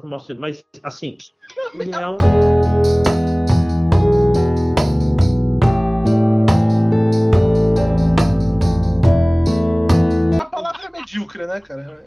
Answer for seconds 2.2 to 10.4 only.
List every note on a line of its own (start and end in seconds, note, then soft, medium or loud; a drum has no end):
2.20 3.02 E1 medium
2.20 5.63 E2 medium
2.20 3.49 E3 medium
2.20 2.64 G#3 medium
2.20 3.07 B3 medium
2.20 cajon bass medium
2.20 cajon slap soft
2.20 tambourine soft
2.24 3.92 G#4 medium
2.41 tambourine soft
2.63 5.58 G#3 medium
2.63 cajon slap soft
2.63 tambourine soft
2.84 tambourine medium
3.05 3.88 E2 medium
3.05 5.63 B3 medium
3.05 cajon slap medium
3.05 tambourine loud
3.27 cajon slap soft
3.27 tambourine soft
3.47 5.58 E3 medium
3.47 cajon bass medium
3.47 tambourine medium
3.69 cajon slap soft
3.69 tambourine soft
3.92 4.33 B1 loud
3.92 5.58 G#4 medium
3.92 cajon bass loud
3.92 cajon slap soft
3.92 tambourine soft
4.12 tambourine soft
4.34 4.74 E2 medium
4.34 5.58 B2 medium
4.34 cajon slap soft
4.34 tambourine medium
4.56 tambourine soft
4.77 5.16 D2 medium
4.77 cajon slap loud
4.77 tambourine loud
5.00 tambourine soft
5.18 5.59 B1 medium
5.18 cajon bass medium
5.18 cajon slap soft
5.18 tambourine medium
5.62 6.03 A1 medium
5.62 7.76 A2 medium
5.62 6.91 G4 medium
5.62 cajon bass medium
5.62 tambourine soft
6.04 7.29 A2 medium
6.04 7.34 G3 medium
6.04 cajon slap soft
6.04 tambourine medium
6.48 8.99 E3 medium
6.48 7.75 C4 medium
6.48 cajon bass medium
6.48 cajon slap medium
6.48 tambourine medium
6.70 tambourine soft
6.91 9.05 A4 medium
6.91 cajon slap soft
7.12 tambourine medium
7.32 9.00 A1 loud
7.32 9.05 G3 medium
7.32 cajon bass medium
7.32 cajon slap soft
7.32 tambourine soft
7.54 cajon slap soft
7.54 tambourine soft
7.75 8.18 E2 medium
7.75 8.99 C4 medium
7.75 cajon slap soft
7.75 tambourine medium
7.98 tambourine soft
8.18 8.61 G2 medium
8.18 cajon slap loud
8.18 tambourine medium
8.40 tambourine soft
8.61 9.04 F2 medium
8.61 cajon bass medium
8.61 cajon slap soft
8.61 tambourine medium
8.83 tambourine soft
9.03 9.44 E1 loud
9.03 10.39 E2 medium
9.03 10.31 E4 medium
9.03 cajon bass medium
9.03 tambourine soft
9.46 10.39 E2 medium
9.46 10.39 A3 medium
9.46 cajon slap soft
9.46 tambourine medium
9.89 10.39 E3 medium
9.89 10.39 B3 medium
9.89 cajon bass medium
9.89 cajon slap medium
9.89 tambourine medium
10.11 tambourine soft
10.32 10.39 E4 medium
10.32 cajon slap soft
10.32 tambourine soft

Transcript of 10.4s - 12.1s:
a, palavra é medíocre, né, cara?